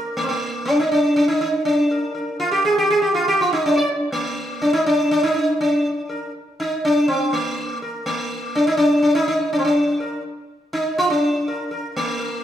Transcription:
Already playing: A#4
0.17 A#3
0.24 C4
0.29 A#3
0.65 D4
0.80 D#4
0.92 D4
1.16 D4
1.28 D#4
1.41 D#4
1.65 D4
1.91 A#4
2.15 A#4
2.40 F4
2.52 G4
2.65 G#4
2.78 G4
2.90 G#4
3.02 G4
3.14 F4
3.28 G4
3.41 F4
3.53 D#4
3.66 D4
3.77 D5
4.12 A#3
4.62 D4
4.73 D#4
4.86 D4
5.11 D4
5.23 D#4
5.34 D#4
5.61 D4
6.09 A#4
6.60 D#4
6.85 D4
7.08 C4
7.33 A#3
7.82 A#4
8.06 A#3
8.55 D4
8.67 D#4
8.77 D4
9.03 D4
9.15 D#4
9.28 D#4
9.53 D4
9.59 C4
9.65 D4
10.00 A#4
10.73 D#4
10.98 F4
11.10 D4
11.48 A#4
11.71 A#4
11.96 A#3
12.19 A#4

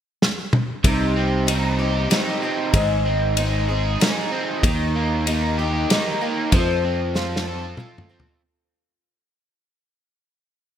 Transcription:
0.22 snare
0.53 mid tom
0.84 C2 C3 G3 C4 D#4 G4, kick, ride
1.16 C4
1.47 G3 C4 D#4 G4, ride
1.78 C4 D#4 G4
2.10 G3 C4 D#4 G4, snare, ride
2.42 C4 D#4 G4
2.74 G#1 G#2 D#3 G#3 C4 D#4 G#4, kick, ride
3.05 C4
3.37 G#3 C4 D#4 G#4, ride
3.69 G#3 C4 D#4 G#4
4.00 G#3 C4 D#4 G#4, snare, ride
4.32 C4
4.63 D#2 D#3 A#3 D#4 G4, kick, ride
4.95 A#3
5.27 D#3 A#3 D#4 G4, ride
5.59 A#3 D#4 G4
5.90 D#3 A#3 D#4 G4, snare, ride
6.21 A#3 D#4 G4
6.52 F2 C3 F3 A3 C4 A4, kick, ride
6.85 C4
7.15 F3 A3 C4 F4 A4, snare
7.36 snare
7.47 F3 A3 C4 A4
7.77 F3 A3 C4 F4 A4, mid tom
7.98 mid tom
8.09 F3 A3 C4 A4
8.20 floor tom

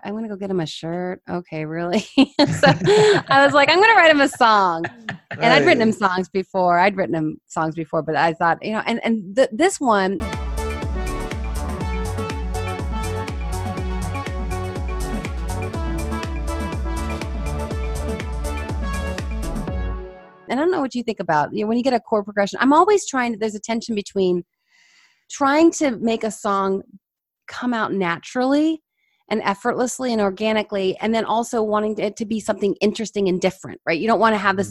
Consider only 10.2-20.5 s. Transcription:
Already playing: D3 A3 D4 A4 D5 E5 D6
10.21 A3 A4, snare, mid tom, shaker
10.32 B3, finger snap, kick, snare, closed hi-hat, ride, claves, shaker
10.46 C#3
10.57 D2 D4 A4, closed hi-hat, open hi-hat, shaker
10.70 D4, claves, shaker
10.82 A2, kick, ride, shaker
10.95 F#3 F#4, mid tom
11.07 D1 A2 D3 A3 D4, open hi-hat, claves, shaker
11.19 F#3, shaker
11.31 A3, finger snap, kick, snare, closed hi-hat, ride, shaker
11.44 A2, snare, claves
11.55 D2 D3 F#3 C#4 F#4, closed hi-hat, open hi-hat, shaker
11.69 D3, mid tom, shaker
11.80 F#3 A4 F#5 G#5 C#6, kick, closed hi-hat, ride, shaker
11.93 F#3, claves
12.05 F#2 E3, closed hi-hat, open hi-hat, shaker
12.17 C#4 A4, snare, mid tom, shaker
12.29 C#4, finger snap, kick, snare, closed hi-hat, ride, claves, shaker
12.42 F#3
12.54 F#2 F#4 A4, closed hi-hat, open hi-hat, shaker
12.67 F#4, claves, shaker
12.79 C#3, kick, closed hi-hat, ride, shaker
12.92 A3 A4, mid tom
13.03 F#2 E3 F#3 C#4 F#4, closed hi-hat, open hi-hat, claves, shaker
13.16 A3, shaker
13.27 C#4, finger snap, kick, snare, closed hi-hat, ride, shaker
13.41 E3, claves
13.52 F#2 F#3 C#4 F#4, closed hi-hat, open hi-hat, shaker
13.65 F#4, snare, mid tom, shaker
13.77 F#3 F#4, kick, closed hi-hat, ride, claves, shaker
13.90 F#3, snare
14.02 F#2 E3, closed hi-hat, open hi-hat, shaker
14.15 C#4 F#4, snare, claves, shaker
14.26 C#4, finger snap, kick, snare, closed hi-hat, ride, shaker
14.39 F#3, mid tom
14.51 F#2 F#4, closed hi-hat, open hi-hat, claves, shaker
14.64 F#4, shaker
14.75 C#3, kick, closed hi-hat, ride, shaker
14.88 A3 F#4, snare, claves
15.00 F#1 E3 F#3 C#4 F#4, open hi-hat, shaker
15.13 A3, mid tom, shaker
15.24 C#4, finger snap, kick, snare, closed hi-hat, ride, claves, shaker
15.37 E3, snare, closed hi-hat
15.49 F#2 D3 F#3 A3 D4, closed hi-hat, open hi-hat, shaker
15.62 F#4, claves, shaker
15.73 D3 E4 D5 E5 D6, kick, closed hi-hat, ride, shaker
15.87 D3, mid tom
15.98 D2 C#3, closed hi-hat, open hi-hat, claves, shaker
16.11 A3 E4, snare, shaker
16.23 B3, finger snap, kick, snare, closed hi-hat, ride, shaker
16.36 D3, claves
16.48 D2 D4 E4, closed hi-hat, open hi-hat, shaker
16.60 D4, mid tom, shaker
16.72 A2, kick, closed hi-hat, ride, claves, shaker
16.85 F#3 E4
16.97 D2 C#3 D3 A3 D4, snare, closed hi-hat, open hi-hat, shaker
17.03 snare, closed hi-hat
17.10 F#3, snare, closed hi-hat, claves, shaker
17.15 snare, closed hi-hat
17.21 A3, finger snap, kick, snare, closed hi-hat, ride, shaker
17.34 C#3, mid tom
17.46 D2 D3 A3 D4, closed hi-hat, open hi-hat, claves, shaker
17.58 D4, snare, shaker
17.71 D3 A4, kick, closed hi-hat, ride, shaker
17.83 D3, snare, claves
17.95 D2 C#3, closed hi-hat, open hi-hat, shaker
18.08 A3 A4, snare, mid tom, shaker
18.19 B3, finger snap, kick, snare, closed hi-hat, ride, claves, shaker
18.33 D3, open hi-hat
18.44 D2 D4 A4, closed hi-hat, open hi-hat, shaker
18.57 D4, claves, shaker
18.69 A2, kick, closed hi-hat, ride, shaker
18.82 F#3 C#5, snare, mid tom
18.93 D2 F#3, open hi-hat, claves, shaker
19.06 F#3, shaker
19.18 D4, finger snap, kick, snare, ride, shaker
19.31 A3, snare, claves
19.43 D1 E3, snare, closed hi-hat, open hi-hat, shaker
19.56 D3, mid tom, shaker
19.67 F#2 F#3 C#4 F#4 G#4 A4 C#5, kick

